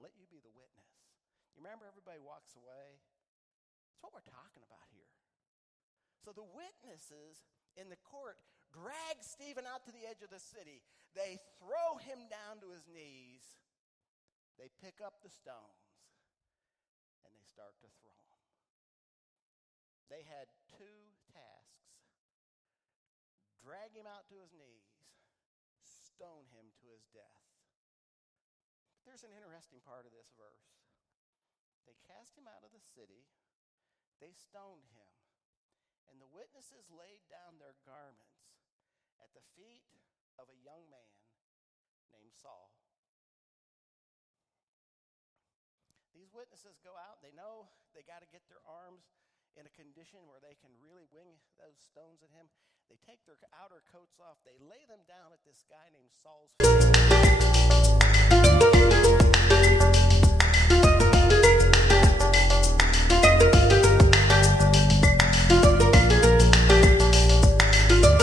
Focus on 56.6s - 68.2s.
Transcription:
56.63 analog synth bass A#1, oud A#4, shaker
56.80 analog synth bass A#1, tabla tin, shaker
56.94 finger snap, open hi-hat, shaker
57.11 oud G4, open hi-hat, tabla na
57.23 kick, claves, shaker
57.39 analog synth bass A#1, open hi-hat, tabla na, shaker
57.54 open hi-hat, shaker
57.70 open hi-hat, tabla na
57.83 analog synth bass G#1, tabla tin, shaker
58.01 finger snap, shaker
58.14 open hi-hat, claves, shaker
58.31 oud F4, open hi-hat
58.43 analog synth bass D2, oud D5, tabla ge, shaker
58.61 oud A#4, shaker
58.73 analog synth bass F1, oud F4, kick, open hi-hat, claves, shaker
58.91 oud G#4, open hi-hat
59.03 analog synth bass F1, oud A#4, shaker
59.20 analog synth bass F1, kick, tabla tin, shaker
59.34 finger snap, open hi-hat, shaker
59.50 oud G4, open hi-hat, tabla na
59.63 claves, shaker
59.80 analog synth bass F1, tabla na, shaker
59.94 open hi-hat, shaker
60.10 open hi-hat, tabla ge
60.23 analog synth bass D#1, kick, tabla na, tabla tin, shaker
60.40 finger snap, shaker
60.54 open hi-hat, claves, shaker
60.70 oud F4, open hi-hat
60.83 analog synth bass F1, oud D#5, kick, shaker
61.00 oud A#4, tabla ge, shaker
61.13 analog synth bass F1, oud F4, kick, open hi-hat, shaker
61.30 oud G#4, open hi-hat
61.43 analog synth bass F1, oud A#4, claves, shaker
61.60 analog synth bass F1, tabla tin, shaker
61.73 finger snap, open hi-hat, shaker
61.90 oud G4, open hi-hat, tabla na
62.03 kick, shaker
62.20 analog synth bass F1, tabla na, shaker
62.34 open hi-hat, claves, shaker
62.50 open hi-hat, tabla na
62.63 analog synth bass D#1, tabla tin, shaker
62.80 finger snap, shaker
62.94 open hi-hat, shaker
63.10 oud F4, open hi-hat
63.23 analog synth bass F1, oud D#5, claves, shaker
63.40 oud A#4, shaker
63.53 analog synth bass G1, oud F4, kick, open hi-hat, shaker
63.70 oud G4, open hi-hat
63.83 analog synth bass G1, oud A#4, shaker
64.00 analog synth bass G1, kick, tabla tin, shaker
64.13 finger snap, open hi-hat, claves, shaker
64.30 oud G4, open hi-hat, tabla na
64.44 shaker
64.60 analog synth bass G1, tabla na, shaker
64.74 open hi-hat, shaker
64.90 open hi-hat, tabla ge
65.03 analog synth bass F1, kick, tabla na, tabla tin, claves, shaker
65.20 finger snap, shaker
65.33 open hi-hat, shaker
65.50 oud F4, open hi-hat
65.63 analog synth bass G1, oud D5, kick, shaker
65.80 oud A#4, tabla ge, shaker
65.93 analog synth bass A#1, oud F4, kick, open hi-hat, claves, shaker
66.10 oud G#4, open hi-hat
66.23 analog synth bass A#1, oud A#4, shaker
66.39 analog synth bass A#1, open hi-hat, tabla tin, shaker
66.53 finger snap, open hi-hat, shaker
66.69 oud G4, open hi-hat, tabla na
66.83 kick, tabla ge, claves, shaker
66.99 analog synth bass A#1, open hi-hat, tabla na, shaker
67.13 open hi-hat, shaker
67.29 open hi-hat, tabla na
67.43 analog synth bass G#1, kick, tabla tin, shaker
67.60 finger snap, open hi-hat, shaker
67.73 open hi-hat, claves, shaker
67.90 oud F4, open hi-hat
68.03 analog synth bass D2, oud D5, tabla ge, shaker

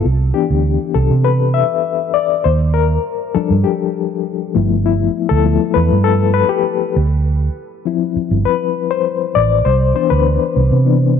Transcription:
0.05 fingered electric bass C2
0.34 reed electric piano E3 B3 D4 G4
0.50 fingered electric bass D2
0.94 fingered electric bass C2, reed electric piano A4
1.11 fingered electric bass C3
1.24 reed electric piano B4
1.54 reed electric piano E5
2.14 reed electric piano D5
2.44 fingered electric bass D#2, reed electric piano C5
2.74 reed electric piano A#4
3.34 reed electric piano F3 G3 D4 A4, muted fingered electric bass stroke
3.51 fingered electric bass G2
3.64 reed electric piano G4
4.55 fingered electric bass G1, reed electric piano F3 A3 B3 E4
4.86 reed electric piano E4
5.29 fingered electric bass D2, reed electric piano A4
5.45 reed electric piano F3 A3 B3 E4
5.74 fingered electric bass E2, reed electric piano B4
5.91 fingered electric bass G2
6.04 reed electric piano A4
6.34 reed electric piano B4
6.49 reed electric piano G4
6.96 fingered electric bass D2
7.85 reed electric piano F3 C4 E4
8.16 muted fingered electric bass stroke
8.31 fingered electric bass G1
8.45 reed electric piano B4
8.91 reed electric piano C5
9.35 fingered electric bass A1, reed electric piano D5
9.65 fingered electric bass C2, reed electric piano C5
9.94 reed electric piano E3 B3 D4 C5
10.10 fingered electric bass D2, reed electric piano B4
10.56 fingered electric bass C2
10.72 fingered electric bass C3
10.85 reed electric piano E3 B3 D4

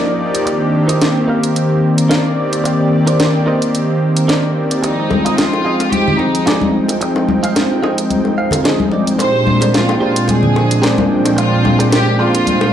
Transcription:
Already playing: clean electric guitar D#4 G4 D5
0.06 analog synth pad F3 A#3 D#4 G4 D5
0.34 muted clean electric guitar stroke, closed hi-hat
0.46 analog synth pad D#3 A#3 C4 D4 G4, muted clean electric guitar stroke, closed hi-hat
0.61 muted clean electric guitar stroke
0.73 muted clean electric guitar stroke
0.88 analog synth pad D#3 A#3 C4 G4, clean electric guitar D#4 A#4 C5 D#5, closed hi-hat
1.01 snare, closed hi-hat
1.28 clean electric guitar D#4 A#4 C5 F5
1.43 analog synth pad D#3 A#3 C4 G4, closed hi-hat
1.55 muted clean electric guitar stroke, closed hi-hat
1.83 analog synth pad D#3 A#3 C4 A#4 D5
1.98 closed hi-hat
2.09 clean electric guitar D#4 A#4 C5 F5, snare, closed hi-hat
2.25 analog synth pad D#3 A#3 C4 G4 D5
2.52 muted clean electric guitar stroke, closed hi-hat
2.64 analog synth pad D#3 A#3 C4 G4 D5, muted clean electric guitar stroke, closed hi-hat
2.79 muted clean electric guitar stroke
2.91 muted clean electric guitar stroke
3.06 analog synth pad D#3 A#3 C4 G4 D5, clean electric guitar D#4 A#4 C5 D5, closed hi-hat
3.20 snare, closed hi-hat
3.46 clean electric guitar D#4 A#4 C5 D#5
3.61 analog synth pad D#3 A#3 C4 G4, closed hi-hat
3.74 muted clean electric guitar stroke, closed hi-hat
4.01 analog synth pad D#3 A#3 C4 A#4
4.17 closed hi-hat
4.28 clean electric guitar D#4 A#4 C5 D5, snare, closed hi-hat
4.43 analog synth pad D#3 A#3 C4 G4 D5
4.71 muted clean electric guitar stroke, closed hi-hat
4.83 analog synth pad F3 G#3 C4 D#4 G5, violin section D#4, muted clean electric guitar stroke, closed hi-hat, high bongo
4.98 muted clean electric guitar stroke
5.10 muted clean electric guitar stroke, high bongo, high conga
5.25 analog synth pad F3 G#3 C4 D#4 G5, clean electric guitar F4 G#4 D#5, closed hi-hat
5.37 violin section F4, snare, closed hi-hat
5.54 high bongo
5.65 clean electric guitar F4 G#4 D#5
5.79 analog synth pad F3 G#3 C4 D#4 G5, closed hi-hat, high bongo
5.91 violin section G4, muted clean electric guitar stroke, closed hi-hat, high conga
6.08 low conga
6.19 analog synth pad F3 G#3 C4 D#4 G#4, violin section D#4, high bongo
6.35 closed hi-hat
6.46 clean electric guitar F4 G#4 D5, snare, closed hi-hat, high bongo
6.61 analog synth pad F3 G#3 C4 D#4 G5, high conga
6.88 muted clean electric guitar stroke, closed hi-hat, high bongo
7.01 analog synth pad F3 G#3 C4 D#4 G5, muted clean electric guitar stroke, closed hi-hat
7.16 muted clean electric guitar stroke, high bongo
7.28 muted clean electric guitar stroke, high conga
7.43 analog synth pad F3 G#3 C4 D#4 G5, clean electric guitar F4 G#4 F5, closed hi-hat
7.56 snare, closed hi-hat, high bongo
7.83 clean electric guitar F4 G#4 D#5, high bongo
7.97 analog synth pad F3 G#3 C4 D#4 G5, closed hi-hat
8.10 muted clean electric guitar stroke, closed hi-hat, high conga
8.25 high bongo
8.37 analog synth pad F3 G#3 C4 D#4 G#4, clean electric guitar F5
8.51 closed hi-hat, high bongo, low conga
8.64 clean electric guitar F4 G#4 D#5, snare, closed hi-hat
8.79 analog synth pad F3 G#3 C4 D#4 G5, high conga
8.91 clean electric guitar D5, high bongo
9.06 muted clean electric guitar stroke, closed hi-hat
9.19 analog synth pad A#2 F3 G#3 C4 D4 G4, violin section C5, muted clean electric guitar stroke, closed hi-hat, high bongo
9.34 muted clean electric guitar stroke
9.46 muted clean electric guitar stroke, high conga
9.61 analog synth pad A#2 F3 G#3 C4 D4 G5, clean electric guitar G4 G#4 A#4 C5 D5, closed hi-hat, high bongo
9.74 violin section F4, snare, closed hi-hat
9.89 high bongo
10.00 violin section F4, clean electric guitar G4 G#4 A#4 C5 D5
10.16 analog synth pad A#2 F3 G#3 C4 D4 G5, closed hi-hat
10.27 violin section G#4, muted clean electric guitar stroke, closed hi-hat, high bongo, high conga
10.43 low conga
10.55 analog synth pad A#2 F3 G#3 C4 D4, high bongo
10.71 closed hi-hat
10.82 clean electric guitar G4 G#4 A#4 C5 D5, snare, closed hi-hat
10.97 analog synth pad A#2 F3 G#3 C4 D4 G5, high bongo, high conga
11.24 muted clean electric guitar stroke, closed hi-hat, high bongo
11.37 analog synth pad A#2 F3 G#3 C4 D4 G5, violin section F4, muted clean electric guitar stroke, closed hi-hat
11.52 muted clean electric guitar stroke
11.64 muted clean electric guitar stroke, high bongo, high conga
11.79 analog synth pad A#2 F3 G#3 C4 D4 G5, clean electric guitar G4 G#4 A#4 C5 D5, closed hi-hat
11.92 violin section G4, snare, closed hi-hat, high bongo
12.19 violin section F4, clean electric guitar G4 G#4 A#4 C5 D5
12.34 analog synth pad A#2 F3 G#3 C4 D4 G5, closed hi-hat, high bongo
12.46 muted clean electric guitar stroke, closed hi-hat, high conga
12.61 high bongo

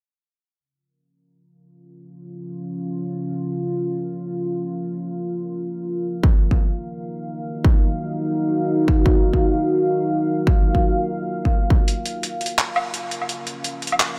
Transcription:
0.59 ambient pad C#4
0.73 ambient pad F4
0.85 ambient pad A#4
0.95 ambient pad F5
6.24 ambient pad D#4, kick
6.42 ambient pad F#4
6.51 kick
7.65 kick
8.88 kick
9.06 kick
9.34 kick
10.47 kick
10.75 kick
11.45 kick
11.70 kick
11.88 ambient pad C#4, closed hi-hat
12.06 closed hi-hat
12.20 ambient pad F4, closed hi-hat
12.41 closed hi-hat
12.46 closed hi-hat
12.58 clap, closed hi-hat
12.76 low woodblock
12.94 closed hi-hat
13.11 closed hi-hat
13.22 low woodblock
13.29 closed hi-hat
13.47 closed hi-hat
13.64 closed hi-hat
13.82 closed hi-hat
13.87 closed hi-hat
13.92 low woodblock
14.00 clap, closed hi-hat, low woodblock

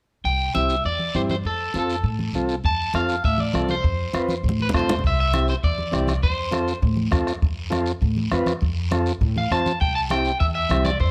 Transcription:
0.24 upright bass C2, clean electric guitar G5, high conga, long guiro
0.54 upright bass C2, transistor combo organ C4 E4 G4, clean electric guitar E5, high conga, short guiro
0.69 short guiro
0.84 upright bass E2, clean electric guitar D5, high conga, long guiro
0.99 high conga
1.14 upright bass G2, transistor combo organ C4 E4 G4, clean electric guitar C5, high conga, short guiro
1.29 clean electric guitar C5, high conga, short guiro
1.44 upright bass F2, clean electric guitar A4, high conga, long guiro
1.74 upright bass F2, transistor combo organ C4 F4 A4, high conga, short guiro
1.79 clean electric guitar A4
1.90 short guiro
2.04 upright bass A2, high conga, long guiro
2.19 high conga
2.33 upright bass C2, transistor combo organ C4 F4 A4, high conga, short guiro
2.49 short guiro
2.64 upright bass F2, clean electric guitar A5, bombo low, high conga, long guiro
2.94 upright bass F2, transistor combo organ C4 F4 A4, clean electric guitar F5, bombo rim, high conga, short guiro
3.09 short guiro
3.24 upright bass A2, clean electric guitar E5, bombo low, high conga, long guiro
3.38 clean electric guitar D5, high conga
3.53 upright bass C2, transistor combo organ C4 F4 A4, bombo rim, high conga, short guiro
3.69 clean electric guitar C5, high conga, short guiro
3.84 upright bass F2, bombo low, high conga, long guiro
4.13 upright bass F2, transistor combo organ C4 F4 B4, bombo rim, high conga, short guiro
4.29 high conga, short guiro
4.43 upright bass A2, bombo low, long guiro
4.49 high conga
4.59 clean electric guitar B4, high conga
4.69 low conga
4.74 upright bass D2, transistor combo organ C4 F4 A4, clean electric guitar C5, bombo low, bombo rim, short guiro
4.79 low conga
4.89 bombo rim, low conga, short guiro
4.99 low conga
5.04 upright bass C2, clean electric guitar E5, bombo low, high conga, long guiro
5.20 clean electric guitar E5
5.33 transistor combo organ C4 E4 G4, bombo rim, high conga, short guiro
5.48 clean electric guitar C5, short guiro
5.63 upright bass E2, clean electric guitar D5, bombo low, high conga, long guiro
5.78 high conga
5.91 upright bass C2, transistor combo organ C4 E4 G4, bombo rim, high conga, short guiro
6.08 bombo rim, high conga, short guiro
6.22 upright bass F2, clean electric guitar C5, bombo low, high conga, long guiro
6.51 transistor combo organ C4 F4 A4, bombo rim, high conga, short guiro
6.68 short guiro
6.82 upright bass A2, bombo low, high conga, long guiro
6.97 high conga
7.11 upright bass F2, transistor combo organ C4 F4 A4, bombo low, bombo rim, high conga, short guiro
7.27 bombo rim, short guiro
7.42 upright bass F2, bombo low, high conga, long guiro
7.70 transistor combo organ C4 F4 A4, bombo rim, high conga, short guiro
7.86 short guiro
8.01 upright bass A2, bombo low, high conga, long guiro
8.17 high conga
8.31 upright bass F2, transistor combo organ C4 F4 B4, bombo rim, high conga, short guiro
8.46 bombo rim, high conga, short guiro
8.61 upright bass F2, bombo low, high conga, long guiro
8.91 transistor combo organ C4 F4 A4, bombo rim, high conga, short guiro
9.06 short guiro
9.21 upright bass A2, bombo low, high conga, long guiro
9.36 clean electric guitar F5, high conga
9.51 upright bass F2, transistor combo organ C4 F4 C5, clean electric guitar A5, bombo rim, high conga, short guiro
9.66 high conga, short guiro
9.80 upright bass C2, clean electric guitar G5, bombo low, high conga, long guiro
9.95 clean electric guitar A5
10.10 transistor combo organ C4 E4 G4, clean electric guitar G5, bombo rim, high conga, short guiro
10.25 short guiro
10.40 upright bass E2, clean electric guitar E5, bombo low, high conga, long guiro
10.55 clean electric guitar E5
10.69 upright bass C2, transistor combo organ C4 E4 G4, bombo rim, high conga, short guiro
10.85 clean electric guitar D5, bombo rim, high conga, short guiro
11.00 upright bass F2, clean electric guitar C5, bombo low, high conga, long guiro

